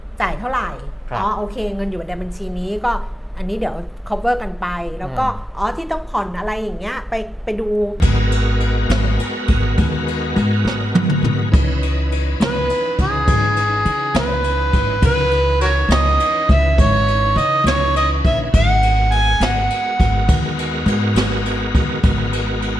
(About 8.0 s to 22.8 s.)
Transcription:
8.02 8.86 G#1 medium
8.02 11.49 G#3 medium
8.02 11.49 B3 medium
8.02 11.49 F#4 medium
8.02 11.49 A#4 medium
8.02 kick loud
8.02 ride medium
8.32 ride medium
8.60 ride medium
8.90 9.17 G#1 medium
8.90 snare loud
8.90 ride medium
9.20 ride medium
9.48 9.75 G#1 medium
9.48 kick medium
9.48 ride medium
9.78 10.32 D#2 medium
9.78 kick loud
9.78 ride medium
10.08 ride medium
10.36 10.63 G#2 loud
10.36 ride medium
10.65 11.19 G#1 medium
10.65 snare medium
10.95 high tom medium
11.10 mid tom medium
11.23 11.50 G#2 medium
11.23 mid tom medium
11.52 12.37 C#2 medium
11.52 14.99 E3 medium
11.52 14.99 C#4 medium
11.52 14.99 D#4 medium
11.52 14.99 B4 medium
11.52 kick loud
11.52 ride medium
11.83 ride medium
12.12 ride medium
12.40 12.67 C#2 medium
12.40 12.96 B4 medium
12.40 snare loud
12.40 ride medium
12.70 ride medium
12.99 13.26 C#2 medium
12.99 14.13 G#4 medium
12.99 kick medium
12.99 ride medium
13.28 13.82 G#1 medium
13.28 kick loud
13.28 ride medium
13.56 ride medium
13.85 14.13 C#3 medium
13.85 ride medium
14.14 14.69 C#2 medium
14.14 15.00 B4 medium
14.14 snare loud
14.14 ride medium
14.44 ride medium
14.73 15.00 G#1 medium
14.73 kick medium
14.73 ride medium
15.02 15.86 C#2 medium
15.02 18.49 E3 medium
15.02 18.49 C#4 medium
15.02 18.49 D#4 medium
15.02 18.49 B4 medium
15.02 15.58 B4 medium
15.02 kick loud
15.02 ride medium
15.31 ride medium
15.61 15.69 F#4 medium
15.61 15.69 A#4 medium
15.61 15.93 C#5 medium
15.61 ride medium
15.89 16.16 C#2 medium
15.89 16.49 D#5 medium
15.89 snare loud
15.89 ride medium
16.20 ride medium
16.49 16.76 C#2 medium
16.49 16.77 E5 medium
16.49 kick medium
16.49 snare soft
16.49 ride medium
16.78 17.33 G#1 medium
16.78 17.39 C#5 medium
16.78 kick loud
16.78 ride medium
17.08 ride soft
17.36 17.63 C#3 medium
17.36 17.66 D#5 loud
17.36 ride medium
17.64 18.19 C#2 medium
17.64 17.93 C#5 medium
17.64 snare loud
17.64 ride medium
17.96 18.09 D#5 medium
17.96 ride medium
18.25 18.51 A#1 medium
18.25 18.39 E5 medium
18.25 kick medium
18.25 ride medium
18.52 19.37 G#1 medium
18.52 22.00 G#3 medium
18.52 22.00 B3 medium
18.52 22.00 F#4 medium
18.52 22.00 A#4 medium
18.52 19.15 F#5 loud
18.52 kick loud
18.52 ride medium
18.83 ride medium
19.12 19.42 G#5 loud
19.12 ride medium
19.40 19.67 G#1 medium
19.40 snare loud
19.40 ride medium
19.45 20.56 F#5 medium
19.70 ride medium
20.00 20.26 G#1 medium
20.00 kick medium
20.00 snare soft
20.00 ride medium
20.28 20.83 D#2 medium
20.28 kick loud
20.28 ride medium
20.59 ride medium
20.86 21.13 G#2 loud
20.86 ride medium
21.15 21.70 G#1 medium
21.15 snare medium
21.15 ride medium
21.45 ride medium
21.75 22.01 D#2 medium
21.75 kick medium
21.75 ride medium
22.03 22.79 G#1 medium
22.03 22.79 G#3 medium
22.03 22.79 B3 medium
22.03 22.79 F#4 medium
22.03 22.79 A#4 medium
22.03 kick loud
22.03 ride medium
22.33 ride medium
22.62 ride soft

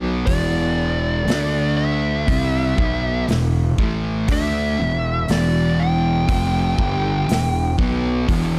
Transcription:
0.00 0.23 B1 medium
0.00 0.26 B2 medium
0.00 0.26 F#3 medium
0.00 0.26 B3 medium
0.26 1.23 E1 medium
0.26 1.26 E2 medium
0.26 1.26 B2 medium
0.26 1.26 E3 loud
0.26 1.73 D5 medium
0.26 kick loud
0.26 open hi-hat medium
1.27 2.24 D2 loud
1.27 2.27 D3 medium
1.27 2.28 A3 medium
1.27 2.28 D4 loud
1.27 snare loud
1.27 open hi-hat medium
1.77 3.24 E5 loud
2.28 2.75 C2 medium
2.28 2.77 C3 medium
2.28 2.77 G3 medium
2.28 2.78 C4 loud
2.28 kick loud
2.28 open hi-hat medium
2.78 3.25 B1 medium
2.78 3.27 B2 medium
2.78 3.27 F#3 medium
2.78 3.28 B3 loud
2.78 kick loud
3.28 3.75 E1 medium
3.28 3.69 E2 medium
3.28 3.70 B2 medium
3.28 snare loud
3.28 open hi-hat medium
3.78 4.25 A1 medium
3.78 4.28 A2 medium
3.78 4.28 E3 loud
3.78 4.28 A3 medium
3.78 kick loud
4.28 4.75 D2 loud
4.28 4.78 D3 medium
4.28 4.78 A3 loud
4.28 4.79 D4 loud
4.28 5.30 E5 medium
4.28 kick loud
4.28 open hi-hat medium
4.79 5.26 E1 medium
4.79 5.19 E2 medium
4.79 5.19 B2 medium
5.28 6.26 E1 loud
5.28 6.28 E2 loud
5.28 6.28 B2 medium
5.28 6.28 E3 loud
5.28 5.82 D5 medium
5.28 snare loud
5.28 open hi-hat medium
5.79 7.76 G5 loud
6.28 6.76 F1 medium
6.28 6.77 F2 medium
6.28 6.78 C3 loud
6.28 6.78 F3 loud
6.28 kick loud
6.28 open hi-hat medium
6.77 7.25 G1 medium
6.77 7.27 G2 medium
6.77 7.27 D3 loud
6.77 7.27 G3 loud
6.77 kick loud
7.28 7.76 E1 medium
7.28 7.69 E2 medium
7.28 7.69 B2 medium
7.28 snare loud
7.28 open hi-hat medium
7.78 8.25 B1 loud
7.78 8.26 B2 medium
7.78 8.28 F#3 medium
7.78 8.28 B3 loud
7.78 kick loud
8.28 8.59 E1 loud
8.28 8.59 E2 loud
8.28 8.59 B2 loud
8.28 8.59 E3 loud
8.28 kick loud
8.28 open hi-hat medium

